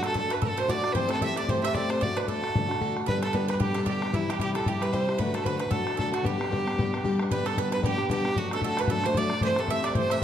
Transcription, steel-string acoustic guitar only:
0.03 A3 D4 F#4
0.14 F#3 A3 D4 F#4
0.29 A3 D4 F#4
0.41 F#3 A3 D4 F#4
0.57 A3 D4 F#4
0.68 F#3 A3 D4 F#4
0.83 A3 D4 F#4
0.95 E3 A3 C4 G4
1.10 A3 C4 G4
1.21 E3 A3 C4 G4
1.36 A3 C4 G4
1.49 E3 A3 C4 G4
1.64 A3 C4 G4
1.75 E3 A3 C4 G4
1.90 A3 C4 G4
2.02 D3 A3 D4 F#4
2.16 A3 D4 F#4
2.28 D3 A3 D4 F#4
2.42 A3 D4 F#4
2.55 D3 A3 D4 F#4
2.68 A3 D4 F#4
2.81 D3 A3 D4 F#4
2.96 A3 D4 F#4
3.07 G2 D3 G3 B3 D4 G4
3.22 G3 B3 D4 G4
3.34 G2 D3 G3 B3 D4 G4
3.48 G3 B3 D4 G4
3.60 G3 B3 D4 G4
3.76 G3 B3 D4 G4
3.87 G2 D3 G3 B3 D4 G4
4.02 G3 B3 D4 G4
4.12 C3 E3 G3 E4 G4
4.28 G3 E4 G4
4.39 C3 E3 G3 E4 G4
4.54 G3 E4 G4
4.66 E3 G3 E4 G4
4.81 G3 E4 G4
4.92 C3 E3 G3 E4 G4
5.07 G3 E4 G4
5.19 D3 F#3 A3 D4 F#4
5.34 A3 D4 F#4
5.45 D3 F#3 A3 D4 F#4
5.60 A3 D4 F#4
5.70 F#3 A3 D4 F#4
5.86 A3 D4 F#4
5.98 D3 F#3 A3 D4 F#4
6.12 A3 D4 F#4
6.23 G2 D3 G3 B3 D4 G4
6.38 G3 B3 D4 G4
6.50 G2 D3 G3 B3 D4 G4
6.67 G3 B3 D4 G4
6.77 G3 B3 D4 G4
6.93 G3 B3 D4 G4
7.05 G2 D3 G3 B3 D4 G4
7.20 G3 B3 D4 G4
7.31 G2 D3 G3 B3 D4 G4
7.45 G3 B3 D4 G4
7.57 G2 D3 G3 B3 D4 G4
7.71 G3 B3 D4 G4
7.83 G3 B3 D4 G4
7.98 G3 B3 D4 G4
8.10 G2 D3 G3 B3 D4 G4
8.24 G3 B3 D4 G4
8.36 F#3 A3 D4 F#4
8.51 A3 D4 F#4
8.64 F#3 A3 D4 F#4
8.79 A3 D4 F#4
8.90 F#3 A3 D4 F#4
9.05 A3 D4 F#4
9.17 F#3 A3 D4 F#4
9.32 A3 D4 F#4
9.43 E3 A3 C4 G4
9.58 A3 C4 G4
9.68 E3 A3 C4 G4
9.83 A3 C4 G4
9.95 E3 A3 C4 G4
10.11 A3 C4 G4

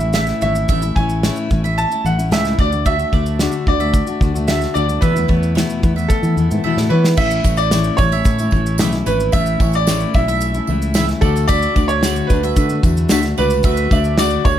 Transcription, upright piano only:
Already playing: E5
0.14 E5
0.42 E5
0.96 G#5
1.78 A5
2.06 F#5
2.33 E5
2.60 D5
2.87 E5
3.68 D5
4.48 E5
4.74 D5
5.01 B4
6.08 A4
6.89 B4
7.17 E5
7.57 D5
7.97 C#5
9.06 B4
9.32 E5
9.75 D5
10.15 E5
11.21 A4
11.48 D5
11.88 C#5
12.27 B4
13.38 B4
13.93 E5
14.19 D5
14.45 C#5

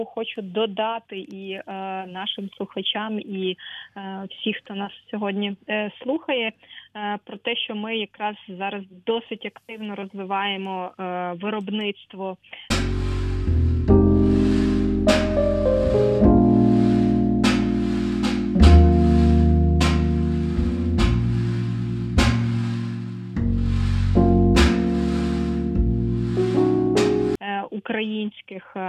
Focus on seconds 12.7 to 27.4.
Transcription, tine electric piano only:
Already playing: A#3 C#4 D#4 F#4 G#4
13.88 G#3 C4 D#4 G4
15.07 D#5
15.37 D5
15.66 C5
15.94 G#4
16.21 G#3 B3 D4
16.25 F4
18.55 F#3
18.60 A#3 C#4
18.67 F4
24.15 F#3 A#3 C#4 F4
26.37 F#4
26.54 C#4 D#4 F#4
26.95 G#4

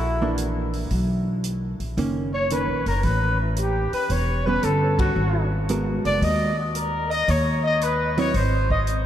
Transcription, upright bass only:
Already playing: A#1
0.91 B1
1.80 A#1
1.97 F#1
2.67 A#1
2.86 F#1
3.03 A1
3.92 muted upright bass stroke
4.09 E1
4.63 G1
5.16 G#1
6.05 F#1
6.21 D#2
7.28 D#2
8.34 G#1

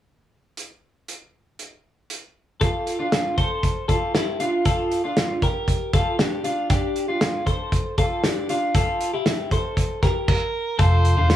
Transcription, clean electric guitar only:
2.61 F4 A4
2.99 D4 F4
3.38 A4 C5
3.88 F4 A4
4.15 E4 G4
4.40 D4 F4
4.66 F4 A4
5.04 D4 F4
5.43 G4 A#4
5.94 F4 A4
6.19 D4 G4
6.44 D4 F4
6.70 D4 G4
7.08 D4 F4
7.46 A4 C5
7.98 F4 A4
8.24 D4 G4
8.50 D4 F4
8.75 F4 A4
9.13 E4 G4
9.52 A4 C5
10.03 G4 A#4
10.79 F4 A4
11.17 D4 F4

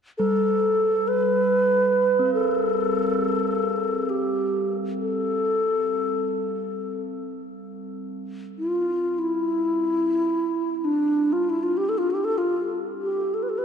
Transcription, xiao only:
0.18 A4
1.08 B4
2.34 A4
4.09 G4
5.01 A4
8.59 F4
9.19 E4
10.85 D4
11.33 F4
11.50 E4
11.63 F4
11.77 G4
11.89 A4
11.98 F4
12.10 G4
12.25 A4
12.38 F4
13.01 G4
13.34 A4
13.43 B4
13.49 A4
13.58 B4

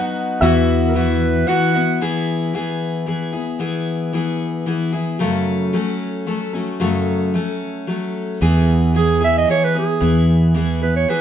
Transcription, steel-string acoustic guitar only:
Already playing: F#3 B3 D#4 F#4
0.41 E3 B3 E4 F#4
0.94 E3 B3 E4 F#4
1.47 E3 B3 E4 F#4
1.74 B3 E4 F#4
2.01 E3 B3 E4 G#4
2.53 E3 B3 E4 G#4
3.06 E3 B3 E4 G#4
3.32 B3 E4 G#4
3.59 E3 B3 E4 G#4
4.13 E3 B3 E4 G#4
4.66 E3 B3 E4 G#4
4.92 B3 E4 G#4
5.19 F#2 C#3 F#3 A3 C#4 A4
5.73 F#3 A3 C#4 A4
6.26 F#3 A3 C#4 A4
6.53 F#3 A3 C#4 A4
6.80 F#2 C#3 F#3 A3 C#4 A4
7.34 F#3 A3 C#4 A4
7.87 F#3 A3 C#4 A4
8.41 E3 B3 E4 G#4
8.94 E3 B3 E4 G#4
9.21 B3 E4 G#4
9.47 E3 B3 E4 G#4
9.75 B3 E4 G#4
10.01 E3 B3 E4 G#4
10.54 E3 B3 E4 G#4
10.81 B3 E4 G#4
11.08 E3 B3 E4 G#4

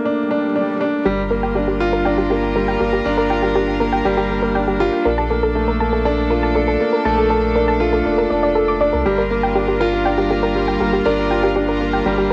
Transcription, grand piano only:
Already playing: A3 A#3 D4
0.05 D4
0.31 D4
0.56 D4
0.81 D4
1.06 G3
1.31 A#3
1.56 D4
1.80 F4
2.06 D4
2.31 A#3
2.56 G3
2.81 A#3
3.06 D4
3.31 F4
3.55 D4
3.81 A#3
4.05 G3
4.30 A#3
4.55 D4
4.80 F4
5.05 D4
5.30 A#3
5.55 A3
5.80 A#3
6.05 D4
6.30 F4
6.55 D4
6.81 A#3
7.05 A3
7.30 A#3
7.56 D4
7.80 F4
8.05 D4
8.31 D4
8.56 A4
8.81 D4
9.06 G3
9.31 A#3
9.55 D4
9.81 F4
10.06 D4
10.30 A#3
10.55 G3
10.80 A#3
11.05 D4
11.31 F4
11.56 D4
11.81 A#3
12.06 G3

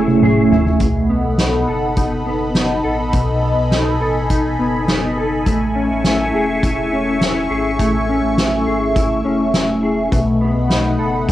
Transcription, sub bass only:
Already playing: E1
0.80 B1
1.24 B1
1.68 F#1
2.26 F#1
2.84 A1
3.13 B1
3.57 B1
4.01 A1
4.59 F#1
5.46 A1
5.90 A1
6.33 E1
6.91 E1
7.50 G#1
7.80 A1
8.23 A1
8.66 G#1
9.25 E1
10.12 B1
10.56 B1
10.99 F#1

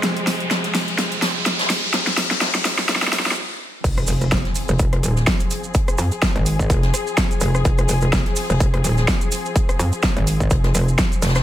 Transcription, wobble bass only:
3.84 F1
4.08 F1
4.69 F1
5.03 D#1
5.98 F2
6.36 G#1
6.70 F1
7.41 F1
7.65 F1
7.89 F1
8.50 F1
8.84 D#1
9.79 F2
10.17 G#1
10.51 F1
10.75 F1
11.22 F1

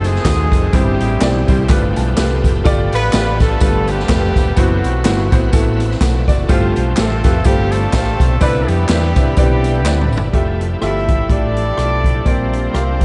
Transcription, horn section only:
0.05 G#3 C4 D#4 G#4
0.74 G3 C4 E4 G4
2.94 B3 D4 F4 B4
3.42 A3 D4 F4 A4
3.89 G3 B3 D4 G4
4.59 F#3 A3 C4 F#4
6.50 F3 A3 C4 F4
6.98 A3 C4 F4 A4
7.45 G3 C4 D4 G4
7.72 A3 C4 F4 A4
8.41 B3 D4 E4 B4
8.69 G3 B3 E4 G4
9.37 G3 B3 E4 G4
10.83 E4 G4 A4 E5
11.31 D4 G4 A4 D5
12.27 C4 F4 G4 C5

